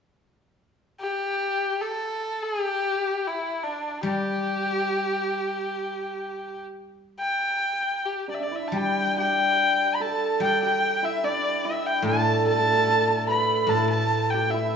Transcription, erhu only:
1.00 1.83 G4 medium
1.81 2.44 A4 medium
2.42 2.61 G#4 medium
2.61 3.28 G4 medium
3.27 3.65 E4 medium
3.63 4.03 D4 medium
4.04 6.63 G4 medium
7.19 8.07 G5 medium
8.06 8.28 G4 medium
8.30 8.36 D5 medium
8.30 8.44 E5 soft
8.43 8.57 D5 medium
8.55 8.69 E5 medium
8.68 8.79 A5 soft
8.77 9.18 G5 medium
9.18 9.96 G5 medium
9.95 10.03 B5 medium
10.01 10.42 A5 medium
10.42 10.61 G5 medium
10.63 11.06 G5 medium
11.05 11.26 E5 medium
11.24 11.66 D5 medium
11.65 11.88 E5 medium
11.86 12.05 G5 medium
12.05 12.43 A5 medium
12.47 13.25 A5 loud
13.29 13.71 B5 medium
13.69 13.89 A5 medium
13.89 14.32 A5 medium
14.30 14.52 G5 medium
14.50 14.76 E5 medium

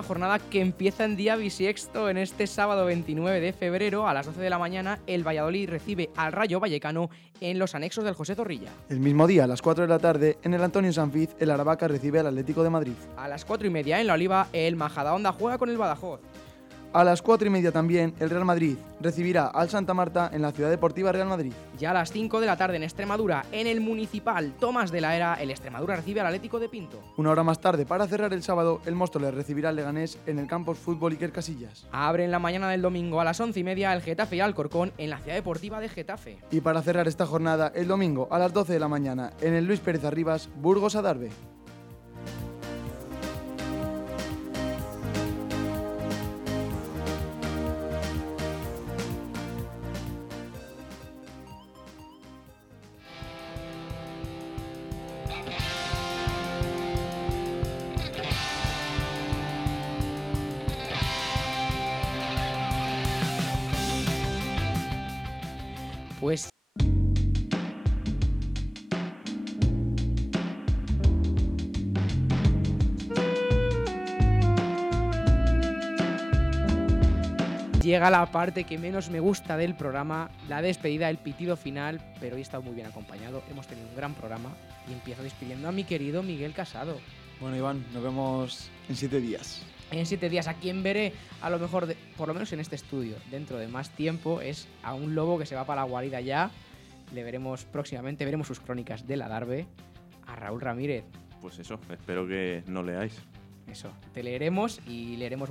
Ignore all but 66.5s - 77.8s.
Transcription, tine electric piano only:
66.76 69.21 G#3 medium
66.76 69.22 A#3 medium
66.81 69.24 C#4 soft
66.81 69.25 D#4 medium
69.25 69.57 G#3 soft
69.25 69.62 A#3 soft
69.25 69.62 C#4 soft
69.25 69.63 D#4 medium
69.58 70.99 G#3 medium
69.58 71.00 C4 medium
69.63 71.01 C#4 medium
69.63 71.02 E4 medium
71.00 72.40 G3 medium
71.00 72.41 A#3 medium
71.05 72.42 C#4 medium
71.05 72.44 E4 medium
72.40 75.22 F#3 medium
72.40 75.21 G#3 medium
72.46 75.23 C#4 medium
72.46 75.24 D#4 medium
75.23 76.63 G#3 medium
75.23 76.65 C4 medium
75.28 76.66 C#4 medium
75.28 76.67 E4 medium
76.64 77.81 G3 medium
76.64 77.81 A#3 medium
76.69 77.81 C#4 medium
76.69 77.81 E4 medium

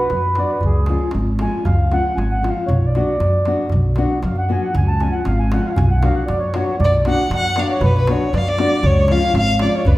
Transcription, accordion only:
0.00 0.39 B4 loud
0.38 0.51 D5 medium
0.51 0.64 B4 medium
0.65 1.12 G#4 medium
1.42 1.65 G#5 medium
1.66 1.93 F5 medium
1.93 2.19 F#5 loud
2.16 2.33 G#5 medium
2.32 2.49 F#5 medium
2.50 2.69 F5 medium
2.67 2.86 C#5 medium
2.86 3.59 D5 medium
4.25 4.36 F5 medium
4.38 4.50 F#5 medium
4.52 4.64 G#5 loud
4.63 4.74 F#5 medium
4.77 4.89 G#5 loud
4.88 5.01 A5 medium
5.01 5.14 G#5 loud
5.12 5.26 F#5 medium
5.27 5.39 F5 medium
5.39 5.52 G#5 loud
5.53 5.66 F#5 medium
5.66 5.69 F5 medium
5.66 5.71 F#5 medium
5.72 5.78 F5 medium
5.77 5.89 G#5 medium
5.91 6.04 F#5 medium
6.01 6.14 F5 medium
6.15 6.29 F#5 medium
6.26 6.40 D5 medium
6.39 6.76 C#5 medium
6.80 6.91 D5 loud
7.07 7.30 F#5 medium
7.34 7.57 F#5 medium
7.57 7.60 D5 medium
7.57 7.62 F5 medium
7.62 7.69 D5 medium
7.69 7.82 C#5 medium
7.80 7.94 B4 loud
7.97 8.08 B4 medium
8.08 8.33 C#5 medium
8.33 8.40 D5 medium
8.41 8.48 F5 medium
8.51 8.86 D5 medium
8.86 9.11 C#5 medium
9.13 9.33 F5 medium
9.35 9.59 F5 medium
9.62 9.74 D5 medium
9.74 9.87 C#5 medium
9.86 9.97 B4 medium

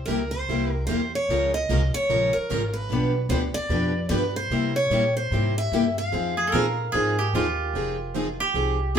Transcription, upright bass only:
0.08 0.47 C#2 medium
0.49 0.88 C2 medium
0.89 1.28 E2 medium
1.29 1.68 C#2 medium
1.69 1.93 C2 medium
2.09 2.33 A#1 medium
2.36 muted upright bass stroke soft
2.51 2.89 G#1 medium
2.90 3.29 B1 medium
3.29 3.53 D2 medium
3.55 muted upright bass stroke soft
3.69 4.09 F2 medium
4.10 4.50 G2 loud
4.50 4.90 C3 medium
4.90 5.30 A#2 medium
5.31 5.71 G#2 medium
5.72 6.11 G2 loud
6.13 6.52 F2 medium
6.53 6.92 A#2 medium
6.94 7.33 G#2 medium
7.33 7.73 D#2 loud
7.74 8.38 F1 medium
8.54 8.99 C2 medium

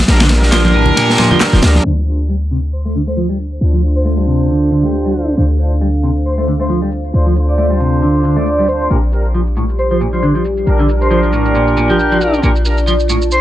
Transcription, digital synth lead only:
2.73 2.81 C5 medium
2.85 2.91 C5 medium
3.07 3.19 C5 medium
3.96 4.02 C5 medium
4.05 4.13 C5 medium
4.83 5.28 G4 medium
6.25 6.34 C5 medium
6.38 6.44 C5 medium
6.60 6.72 C5 medium
7.48 7.54 D5 medium
7.58 7.66 D5 medium
8.36 8.66 D5 medium
8.68 8.76 C5 medium
8.81 8.87 C5 medium
9.78 9.86 C5 medium
9.91 9.97 C5 medium
10.13 10.25 C5 medium
11.01 11.07 C5 medium
11.11 11.19 C5 medium
11.89 12.34 G4 medium
13.32 13.40 C5 medium

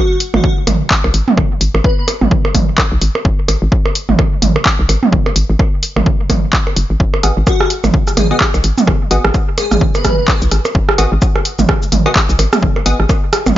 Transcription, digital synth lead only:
0.00 0.17 F#4 medium
0.34 0.53 F#4 medium
1.84 1.93 B4 medium
1.98 2.04 B4 medium
7.47 7.67 F#4 medium
8.17 8.26 G#4 medium
8.31 8.37 G#4 medium
9.58 9.67 G#4 medium
9.72 9.78 G#4 medium
9.95 10.42 B4 loud

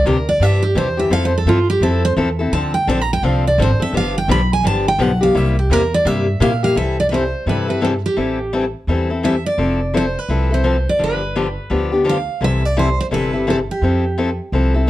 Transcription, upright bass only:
0.05 0.39 D2 medium
0.40 0.74 G2 medium
0.75 1.10 E2 medium
1.10 1.45 F2 medium
1.46 1.80 G2 medium
1.81 2.15 F2 medium
2.17 2.51 E2 medium
2.52 2.86 D2 medium
2.87 3.22 A#1 medium
3.23 3.57 C2 medium
3.58 3.78 G#1 loud
3.80 muted upright bass stroke soft
3.93 4.27 G1 medium
4.28 4.62 B1 medium
4.63 4.98 G1 medium
4.98 5.33 B1 loud
5.35 5.69 C2 medium
5.70 6.04 E2 loud
6.05 6.39 G2 medium
6.40 6.75 A#2 loud
6.76 7.32 C2 medium
7.46 8.03 G2 medium
8.17 8.73 A1 medium
8.87 9.44 E2 medium
9.58 10.14 F1 medium
10.29 10.85 C2 medium
11.00 11.56 G1 medium
11.70 12.27 D2 medium
12.41 12.97 C2 medium
13.11 13.68 G1 medium
13.82 14.38 F2 medium
14.52 14.90 C2 medium

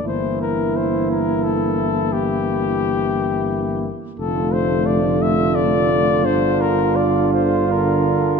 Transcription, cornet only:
0.08 0.40 C5 medium
0.42 0.78 A#4 medium
0.77 1.10 C5 medium
1.11 1.45 A#4 medium
1.44 2.14 A4 medium
2.12 3.92 G4 medium
4.19 4.55 A4 medium
4.53 4.88 C5 medium
4.86 5.24 D5 medium
5.22 5.57 E5 medium
5.55 6.27 D5 medium
6.25 6.63 C5 medium
6.61 6.97 A#4 medium
6.96 7.32 D5 medium
7.33 7.73 C5 medium
7.72 8.39 A#4 medium

